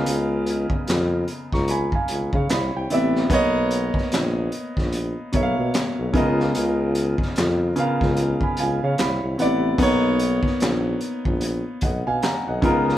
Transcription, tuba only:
X:1
M:4/4
L:1/16
Q:"Swing 16ths" 1/4=74
K:Blyd
V:1 name="Tuba" clef=bass
C,,3 E,, E,,2 z C,,2 z C,, C, =C,, C,, =A,,,2 | B,,,3 A,,, A,,,2 z A,,,2 z B,,, B,, z B,,, C,,2 | C,,3 E,, E,,2 z C,,2 z C,, C, =C,, C,, =A,,,2 | B,,,3 A,,, A,,,2 z A,,,2 z B,,, B,, z B,,, C,,2 |]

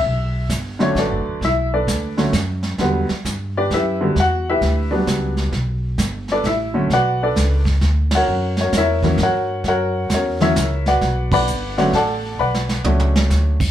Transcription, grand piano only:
X:1
M:3/4
L:1/8
Q:"Swing" 1/4=131
K:Bm
V:1 name="Grand piano"
e2 z [Cc] [DABd]2 | [Ee] [DABd]2 z3 | z3 [DGBd] [EGBe]2 | [Ff] [EGBe]2 z3 |
z3 [DABd] [Ee]2 | [FBdf] [DABd]2 z2 [F^Acf]- | [F^Acf] [CFAc] [EAce]2 [FAcf]2 | [F^Acf]2 [CFAc] [EAce]2 [FBdf]- |
[FBdf] [Bdfb]2 [FBdf] [Adfa]2 | [Bdfb]3 z3 |]
V:2 name="Grand piano" clef=bass
z3 [D,F,A,D]3 | z3 [D,F,A,C] z2 | [D,F,G,B,] z4 [D,F,G,B,] | z3 [F,G,B,D]3 |
z4 z [D,F,A,C] | z6 | z3 [E,F,^A,C] z2 | z3 [E,F,^A,C] z2 |
z3 [D,F,A,C] z2 | z2 [F,A,CD]3 z |]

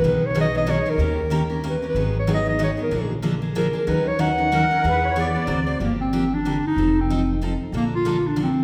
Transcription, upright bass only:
X:1
M:3/4
L:1/8
Q:"Swing" 1/4=187
K:Ebm
V:1 name="Upright bass" clef=bass
=B,,,6 | E,,6 | A,,,6 | B,,,6 |
E,,6 | =E,,4 =D,,2 | [K:Gm] G,,,6 | F,,,6 |
B,,,6 |]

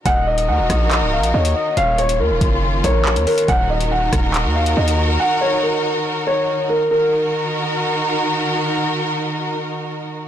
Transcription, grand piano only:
X:1
M:4/4
L:1/8
Q:1/4=140
K:Ebm
V:1 name="Grand piano"
g e g3 f e2 | f d B2 z d2 B | g e g3 f e2 | g d B2 z d2 B |
B6 z2 | z8 |]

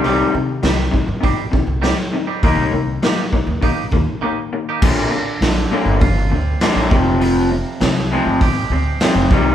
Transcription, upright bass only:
X:1
M:4/4
L:1/16
Q:1/4=100
K:Bbmix
V:1 name="Upright bass" clef=bass
C,,2 C,2 C,,2 z G,,2 z2 C,,2 z3 | E,, C,, C,,2 z3 E,,2 z E,, z4 z | B,,,2 z2 B,,,2 z G,,,3 D,,2 z B,,, F,,,2- | F,,,4 C,,3 A,,,3 D,,2 z F,,, C,,2 |]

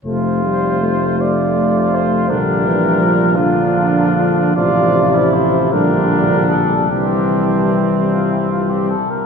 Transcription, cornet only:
X:1
M:6/8
L:1/16
Q:3/8=52
K:F
V:1 name="Cornet"
c6 d4 c2 | B6 F6 | d4 c2 B4 A2 | G4- G z F E F G A B |]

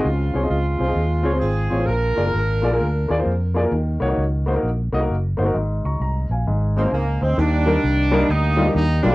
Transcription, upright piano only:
X:1
M:4/4
L:1/16
Q:"Swing" 1/4=131
K:Db
V:1 name="Upright piano"
z2 [CFAd] [CFAe] z2 [CFAc] [CFAe] z2 [CFAd] [CFAc] z2 [CFAd] [CFAc] | z2 [B,FA=d] [B,FAB] z2 [B,FAd] [B,FAB] z2 [B,FAd] [B,FAc] z2 [B,FAd] [B,FAB] | z2 [B,EGd] [B,EGd] z2 [B,EGc] [B,EGB] z2 [B,EGe] [B,EGB] z2 [B,EGc] [B,EGB] | z2 [bd']2 b2 [fa]4 [A,CEc] [A,CEc] [fa]2 [ce]2- |
[K:Eb] [ce]2 [G,B,DEB] z3 [G,B,DEB] z3 [G,B,DEF] [G,B,DEG] z2 [G,B,DEF] G, |]
V:2 name="Upright piano" clef=bass
D,6 z8 z2 | B,,6 z8 z2 | E,6 z8 z2 | A,,6 z2 A,,6 z2 |
[K:Eb] E,6 z8 z2 |]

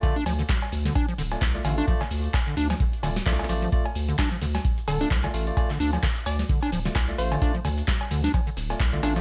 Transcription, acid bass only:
X:1
M:4/4
L:1/16
Q:"Swing 16ths" 1/4=130
K:Dm
V:1 name="Acid bass" clef=bass
D, D F, D, z3 D, D F, D, z3 D, D | F, D, z3 D, D F, D, z D, z F, z F, F, | z3 D, D F, D, z3 D, D F, D, z2 | z D, D F, D, z3 D, D F, D, z3 D, |
D F, D, z3 D, D F, D, z3 D, D F, |]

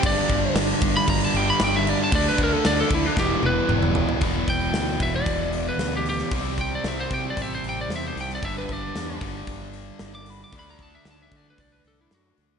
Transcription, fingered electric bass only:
X:1
M:4/4
L:1/8
Q:1/4=114
K:Em
V:1 name="Fingered electric bass" clef=bass
G,,, G,,, G,,, G,,, G,,, G,,, G,,,2 | D,, D,, D,, D,, E,,, E,,, E,,,2 | E,,, E,,, D,, E,,, E,,,2 D,,2 | C,,2 C,, C, A,,, A,,, E,, C,, |
G,,, G,,, E,, G,,, G,,,2 G,,,2 | D,,2 D,, D, C,, C,, F,, D,, |]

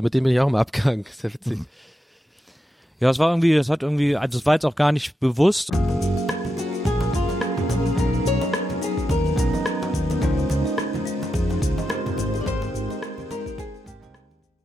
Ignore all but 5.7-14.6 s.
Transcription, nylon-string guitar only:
X:1
M:4/4
L:1/16
Q:"Swing 16ths" 1/4=107
K:F#
V:1 name="Nylon-string guitar"
z6 F2 G2 E4 z2 | A2 c4 G2 A6 z2 | z12 z3 z/2 =d/2 | ^B6 A2 G2 =G4 z2 |]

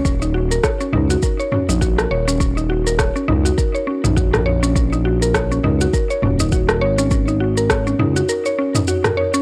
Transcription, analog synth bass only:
X:1
M:4/4
L:1/16
Q:"Swing 16ths" 1/4=102
K:Ebm
V:1 name="Analog synth bass" clef=bass
E,,,4 z2 D,,2 z3 B,,,3 E,,,2- | E,,,4- E,,, z D,,2 z3 B,,,4- B,,,- | B,,,6 D,,2 z2 E,,,4 A,,,2- | A,,,6 D,,2 z8 |]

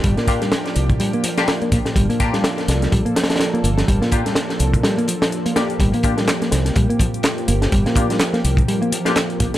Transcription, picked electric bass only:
X:1
M:4/4
L:1/16
Q:"Swing 16ths" 1/4=125
K:Gm
V:1 name="Picked electric bass" clef=bass
G, B,2 G, z4 G, B, F, z2 B, B, z | G, B,2 G, z4 G, B, F, z2 B, B, z | G, B,2 G, z4 G, B, F, z2 B, B, z | G, B,2 G, z B, z2 G, B, F, z3 B, z |
G, B,2 G, z B, z2 G, B, F, z3 B, z |]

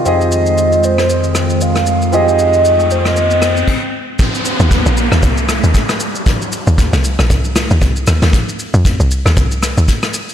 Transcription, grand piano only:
X:1
M:4/4
L:1/8
Q:"Swing 16ths" 1/4=116
K:Eb
V:1 name="Grand piano"
[F,CGAe]8 | [F,CGAe]6 z2 | z8 | z8 |
z8 |]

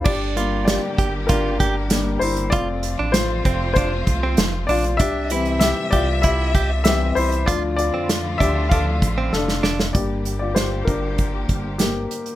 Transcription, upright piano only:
X:1
M:4/4
L:1/16
Q:1/4=97
K:Gdor
V:1 name="Upright piano"
[Gd]4 [Gd]4 [DB]6 [Ec]2 | [Fd]4 [Fc]4 [Fc]6 [Fd]2 | [Ge]4 [Ge]2 [Fd]2 [Ge]4 [Ge]2 [Ec]2 | [Fd]2 [Fd]4 [Ge]2 [Af]4 [DA]4 |
[Gd]3 [Fd] [Gc]2 [DB]6 [B,G]4 |]
V:2 name="Upright piano"
z2 [G,B,D]8- [G,B,D]2 [G,B,D]2 z2 | [F,A,C]2 z12 z2 | z2 [E,G,C]2 z8 [E,G,C]2 z2 | [F,A,D]2 z12 z2 |
[G,B,D]2 z12 z2 |]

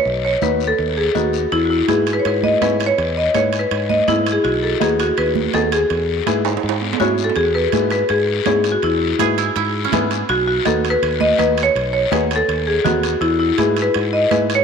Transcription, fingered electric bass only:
X:1
M:4/4
L:1/8
Q:1/4=164
K:E
V:1 name="Fingered electric bass" clef=bass
B,,,2 D,,2 D,,2 D,,2 | E,,2 G,,2 G,,2 G,,2 | E,,2 G,,2 G,,2 G,,2 | B,,,2 D,,2 D,,2 D,,2 |
E,,2 G,,2 G,,2 G,,2 | E,,2 G,,2 G,,2 G,,2 | E,,2 G,,2 G,,2 G,,2 | B,,,2 D,,2 D,,2 D,,2 |
B,,,2 D,,2 D,,2 D,,2 | E,,2 G,,2 G,,2 G,,2 |]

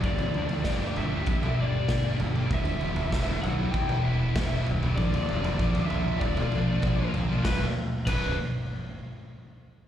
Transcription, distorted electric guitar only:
X:1
M:4/4
L:1/16
Q:1/4=97
K:Bm
V:1 name="Distorted electric guitar"
[G,,D,G,_B,DG]2 [G,B,DG]2 [G,,D,G,B,DG] [G,B,DG] [G,B,DG] [G,B,DG]2 [G,B,DG] [G,B,DG]2 [G,,D,G,B,DG] [G,B,DG]2 [G,B,DG] | [E,,B,,E,G,B,E]2 [E,G,B,E]2 [E,,B,,E,G,B,E] [E,G,B,E] [E,G,B,E] [E,G,B,E]2 [E,G,B,E] [E,G,B,E]2 [E,,B,,E,G,B,E] [E,G,B,E]2 [E,G,B,E] | [^A,,^E,^A,D^E]2 [E,A,DE]2 [A,,E,A,DE] [A,DE] [E,A,DE] [A,DE]2 [A,DE] [E,A,DE]2 [A,,E,A,DE] [A,DE]2 [A,DE] | [B,,,F,,B,,F,D] z3 [B,,,F,,B,,F,D]2 z8 z2 |]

